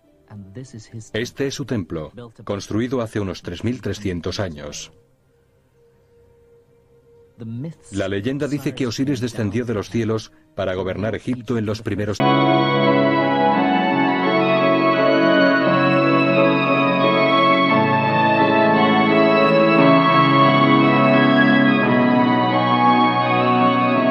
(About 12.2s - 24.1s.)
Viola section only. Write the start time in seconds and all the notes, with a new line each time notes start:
Already playing: E4 B4
13.57 E4 C#5
17.73 E4 C#5
21.83 D#4 C#5
23.97 E5